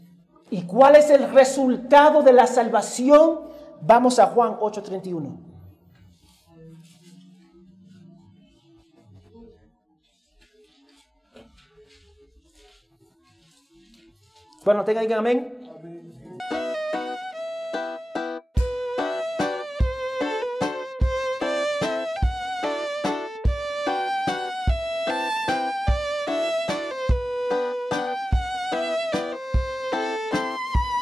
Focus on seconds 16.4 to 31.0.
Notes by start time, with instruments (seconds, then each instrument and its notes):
Already playing: violin F#5
16.51 five-string banjo B3 D#4 F#4 B4, violin E5
16.74 violin D#5
16.93 five-string banjo B3 D#4 F#4 B4, violin F#5
17.35 violin E5
17.73 five-string banjo B3 E4 G4 B4
18.15 five-string banjo B3 E4 G4 B4
18.56 violin B4, kick, crash
18.98 five-string banjo D4 F#4 G4 B4, violin E5, closed hi-hat
19.39 five-string banjo D4 F#4 G4 B4, violin D5, snare, closed hi-hat
19.79 violin C5, kick, closed hi-hat
20.20 five-string banjo D4 F#4 A4 C5, violin A4, closed hi-hat
20.42 violin B4
20.61 five-string banjo D4 F#4 A4 C5, violin C5, snare, closed hi-hat
21.01 violin C5, kick, closed hi-hat
21.41 five-string banjo C4 E4 A4 C5, violin D5, closed hi-hat
21.81 five-string banjo C4 E4 A4 C5, violin E5, snare, closed hi-hat
22.16 violin G5
22.23 violin F#5, kick, closed hi-hat
22.63 five-string banjo D4 E4 F#4 A4, violin D5, closed hi-hat
23.04 five-string banjo D4 E4 F#4 A4, violin A4, snare, closed hi-hat
23.45 violin D5, kick, closed hi-hat
23.86 five-string banjo D4 F#4 G4 B4, violin G5, closed hi-hat
24.27 five-string banjo D4 F#4 G4 B4, violin F#5, snare, closed hi-hat
24.67 violin E5, kick, closed hi-hat
25.07 five-string banjo C4 E4 G4 B4, violin A5, closed hi-hat
25.48 five-string banjo C4 E4 G4 B4, violin G5, snare, closed hi-hat
25.86 violin D5, kick, closed hi-hat
26.27 five-string banjo D4 E4 F#4 A4, violin E5, closed hi-hat
26.68 five-string banjo D4 E4 F#4 A4, violin D5, snare, closed hi-hat
26.91 violin C5
27.09 violin B4, kick, closed hi-hat
27.50 five-string banjo B3 D4 G4 B4, closed hi-hat
27.91 five-string banjo B3 D4 G4 B4, violin G5, snare, closed hi-hat
27.98 violin F#5
28.07 violin G5
28.32 violin F#5, kick, closed hi-hat
28.72 five-string banjo B3 E4 G4 B4, violin E5, closed hi-hat
29.12 five-string banjo B3 E4 G4 B4, violin D5, snare, closed hi-hat
29.32 violin C5
29.54 kick, closed hi-hat
29.92 five-string banjo C4 E4 G4 A4, violin A4, closed hi-hat
30.32 five-string banjo C4 E4 G4 A4, violin C6, snare, closed hi-hat
30.74 violin B5, kick, closed hi-hat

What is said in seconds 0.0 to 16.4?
¿Y cuál es el resultado de la salvación? Vamos a Juan 8:31. Bueno, tengan amén.